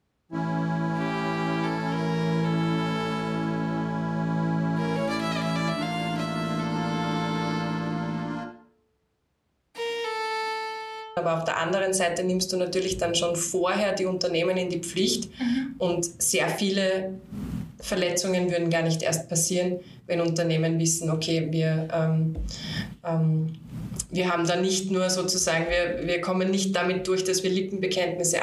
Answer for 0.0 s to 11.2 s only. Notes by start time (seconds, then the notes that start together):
0.32 A1 E3 C#4 E4
0.97 G4
1.64 A4
1.92 A#4
2.44 A4
4.77 A#4
4.96 C#5
5.09 D5
5.21 E5
5.32 D5
5.43 E5
5.55 D5
5.67 E5
5.74 A1 A#3 D4 F4
5.82 F5
6.17 E5
6.60 A4
9.76 A#4
10.04 A4